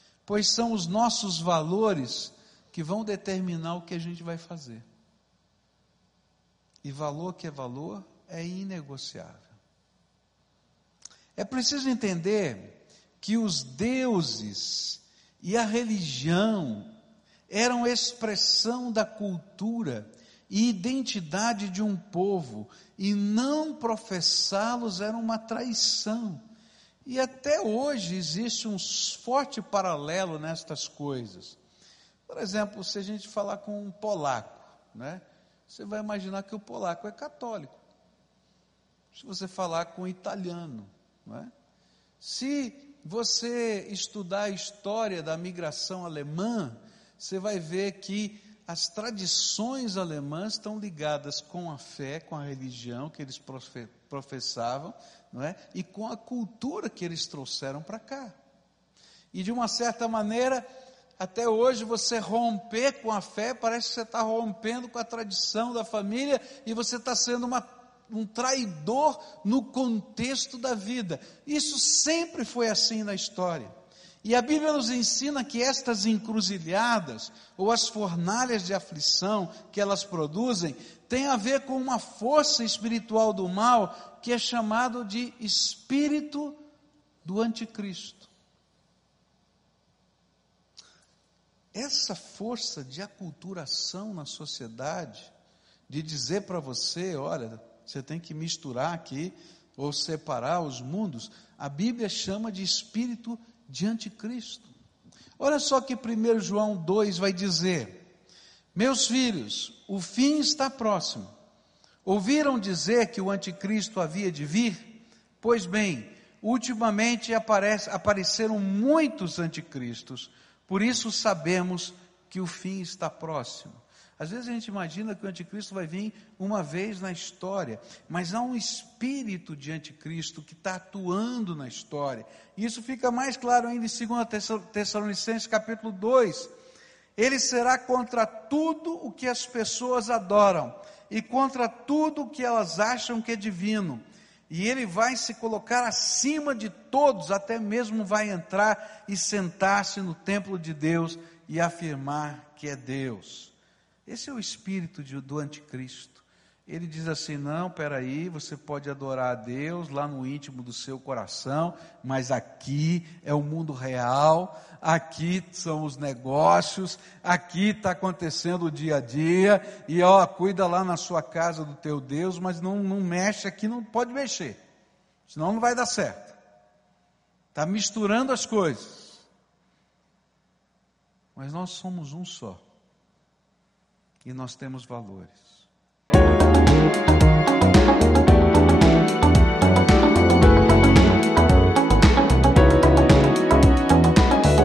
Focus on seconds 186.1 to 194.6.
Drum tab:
HH |x-xxx-xxx-xxx-xx|x-xxx-xxx-xxx-xx|x-xxx-xxx-xxx-xx|xxxxxxxxxxxxxxox|
CP |----x-------x---|----x-------x---|----x-------x---|----x-------x---|
SD |----o-------o---|----o-------o---|----o-------o---|----o-------o---|
BD |o---o---o---o---|o---o---o---o---|o---o---o---o---|o---o---o---o---|